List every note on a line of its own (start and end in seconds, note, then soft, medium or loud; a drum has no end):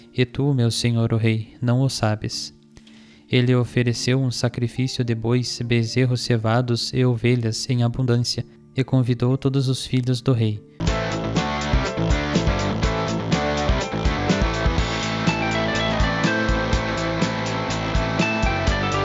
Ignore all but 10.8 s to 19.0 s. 10.86 11.10 A1 medium
10.86 11.11 A2 medium
10.86 11.12 E3 medium
10.86 11.12 A3 medium
10.86 11.27 A4 medium
10.86 11.27 C5 medium
10.86 11.28 E5 loud
10.86 kick loud
10.86 closed hi-hat loud
10.86 shaker medium
11.11 11.23 A1 medium
11.11 11.23 A2 medium
11.11 11.23 E3 medium
11.11 closed hi-hat medium
11.11 shaker medium
11.24 11.35 A1 medium
11.24 11.35 A2 medium
11.24 11.36 E3 medium
11.35 11.70 D2 loud
11.35 11.72 D3 medium
11.35 11.72 A3 medium
11.35 11.73 D4 loud
11.35 11.75 A4 medium
11.35 11.76 C5 medium
11.35 11.76 F#5 medium
11.35 snare loud
11.35 closed hi-hat loud
11.35 shaker medium
11.61 closed hi-hat medium
11.72 11.84 C2 loud
11.72 11.84 C3 medium
11.72 11.85 G3 medium
11.72 kick loud
11.85 12.24 A4 medium
11.85 12.25 C5 medium
11.85 12.26 E5 medium
11.85 muted picked electric bass stroke soft
11.85 muted overdriven electric guitar stroke medium
11.85 closed hi-hat medium
11.85 shaker medium
11.97 12.09 A1 medium
11.97 12.09 A2 medium
11.97 12.10 E3 medium
12.10 12.33 D2 medium
12.10 12.34 D3 medium
12.10 12.34 A3 medium
12.10 12.34 D4 loud
12.10 kick medium
12.10 closed hi-hat medium
12.10 shaker medium
12.34 12.46 A1 medium
12.34 12.46 A2 medium
12.34 12.47 E3 medium
12.34 12.74 A4 medium
12.34 12.74 C5 medium
12.34 12.74 E5 medium
12.34 snare loud
12.34 closed hi-hat medium
12.34 shaker medium
12.46 12.70 G1 medium
12.46 12.70 G2 medium
12.46 12.70 D3 medium
12.46 12.71 G3 medium
12.46 kick loud
12.59 closed hi-hat medium
12.59 shaker medium
12.70 12.82 A1 medium
12.70 12.81 A2 medium
12.70 12.81 E3 medium
12.82 13.06 A1 medium
12.82 13.06 A2 loud
12.82 13.07 E3 medium
12.82 13.07 A3 medium
12.82 13.23 A4 medium
12.82 13.23 C5 medium
12.82 13.24 E5 loud
12.82 kick loud
12.82 closed hi-hat medium
12.82 shaker medium
13.07 13.19 A1 medium
13.07 13.18 A2 medium
13.07 13.18 E3 medium
13.07 closed hi-hat medium
13.07 shaker medium
13.19 13.31 A1 medium
13.19 13.31 A2 medium
13.19 13.32 E3 medium
13.31 13.66 D2 loud
13.31 13.67 D3 medium
13.31 13.68 A3 medium
13.31 13.68 D4 loud
13.31 13.71 A4 medium
13.31 13.72 C5 medium
13.31 13.72 F#5 medium
13.31 snare loud
13.31 closed hi-hat loud
13.31 shaker medium
13.57 closed hi-hat medium
13.57 shaker medium
13.68 13.80 C2 medium
13.68 13.80 C3 medium
13.68 13.80 G3 medium
13.68 kick medium
13.80 14.20 A4 medium
13.80 14.20 C5 medium
13.80 14.21 G5 medium
13.80 muted overdriven electric guitar stroke medium
13.80 muted picked electric bass stroke soft
13.80 closed hi-hat medium
13.80 shaker medium
13.93 14.04 A1 medium
13.93 14.05 A2 medium
13.93 14.06 E3 medium
14.05 14.16 D2 loud
14.05 14.17 D3 medium
14.05 14.17 A3 medium
14.05 kick loud
14.05 closed hi-hat medium
14.05 shaker medium
14.16 14.28 G1 medium
14.16 14.29 G2 medium
14.16 14.29 D3 medium
14.27 14.41 G2 medium
14.27 14.41 G3 medium
14.27 14.42 D4 medium
14.27 14.68 A4 medium
14.27 14.68 C5 medium
14.27 14.69 E5 medium
14.27 snare loud
14.27 closed hi-hat medium
14.27 shaker medium
14.41 14.64 A1 medium
14.41 14.65 A2 medium
14.41 14.65 E3 medium
14.41 14.66 A3 medium
14.41 kick medium
14.54 closed hi-hat medium
14.54 shaker medium
14.66 14.77 E2 medium
14.66 14.76 E3 medium
14.66 14.78 B3 medium
14.66 kick loud
14.77 14.99 A1 medium
14.77 16.23 A2 medium
14.77 15.26 E3 medium
14.77 15.97 A3 loud
14.77 15.04 C4 medium
14.77 15.02 E4 medium
14.77 15.01 A4 medium
14.77 kick loud
14.77 crash loud
15.01 15.23 A1 medium
15.01 15.26 C4 medium
15.01 15.27 E4 medium
15.01 15.28 A4 medium
15.01 closed hi-hat medium
15.26 15.68 A1 medium
15.26 16.24 E3 medium
15.26 15.52 C4 medium
15.26 15.51 E4 medium
15.26 15.49 A4 medium
15.26 15.40 A5 loud
15.26 snare loud
15.26 closed hi-hat loud
15.42 15.53 G5 medium
15.49 16.24 C4 medium
15.49 16.24 E4 medium
15.49 16.25 A4 medium
15.49 closed hi-hat medium
15.55 15.65 E5 medium
15.68 15.80 D5 medium
15.74 15.96 A1 medium
15.74 closed hi-hat medium
15.80 15.92 E5 medium
15.89 16.02 D#5 medium
15.89 snare soft
15.98 16.21 A1 medium
15.98 16.21 A2 medium
15.98 16.23 E3 medium
15.98 16.22 A3 medium
15.98 kick medium
15.98 closed hi-hat medium
16.04 16.26 D5 medium
16.23 16.71 A2 medium
16.23 16.45 A2 medium
16.23 16.72 E3 medium
16.23 16.72 A3 medium
16.23 16.50 C4 medium
16.23 16.49 E4 medium
16.23 16.47 A4 medium
16.23 17.68 C5 medium
16.23 snare loud
16.23 closed hi-hat medium
16.48 16.69 A1 medium
16.48 16.72 C4 medium
16.48 16.73 E4 medium
16.48 16.74 A4 medium
16.48 kick medium
16.48 closed hi-hat medium
16.72 16.94 A1 medium
16.72 17.21 A2 medium
16.72 17.19 E3 medium
16.72 17.93 A3 medium
16.72 16.98 C4 medium
16.72 16.96 E4 medium
16.72 16.94 A4 loud
16.72 kick loud
16.72 closed hi-hat loud
16.96 17.18 A1 medium
16.96 17.20 C4 medium
16.96 17.21 E4 medium
16.96 17.22 A4 medium
16.96 closed hi-hat medium
17.20 17.63 A1 medium
17.20 17.70 E3 medium
17.20 17.47 C4 medium
17.20 17.46 E4 medium
17.20 17.44 A4 medium
17.20 snare loud
17.20 closed hi-hat loud
17.45 18.18 C4 medium
17.45 18.19 E4 medium
17.45 18.20 A4 medium
17.45 closed hi-hat medium
17.69 17.90 A1 medium
17.69 closed hi-hat medium
17.94 18.16 A1 medium
17.94 18.17 A2 medium
17.94 18.18 E3 medium
17.94 18.17 A3 medium
17.94 kick medium
17.94 closed hi-hat medium
18.18 18.66 A2 loud
18.18 18.40 A2 loud
18.18 18.66 E3 medium
18.18 18.67 A3 medium
18.18 18.45 C4 loud
18.18 18.43 E4 loud
18.18 18.41 A4 loud
18.18 snare loud
18.18 closed hi-hat medium
18.22 18.45 A5 medium
18.42 18.64 F#1 medium
18.42 18.68 C4 medium
18.42 18.67 E4 medium
18.42 18.66 A4 medium
18.42 18.60 G5 medium
18.42 kick medium
18.42 closed hi-hat medium
18.60 18.70 E5 medium
18.67 18.88 G1 medium
18.67 19.04 G2 medium
18.67 19.04 D3 medium
18.67 18.94 G3 medium
18.67 18.93 B3 medium
18.67 18.92 D4 medium
18.67 18.91 G4 medium
18.67 kick loud
18.67 closed hi-hat loud
18.72 18.82 D5 medium
18.83 18.93 A4 medium
18.91 19.04 G1 medium
18.91 19.04 G3 medium
18.91 19.04 B3 medium
18.91 19.04 D4 medium
18.91 19.04 G4 medium
18.91 closed hi-hat medium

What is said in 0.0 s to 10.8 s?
e tu, meu senhor o rei, não o sabes. Ele ofereceu um sacrifício de bois, bezerros cevados e ovelhas em abundância, e convidou todos os filhos do rei,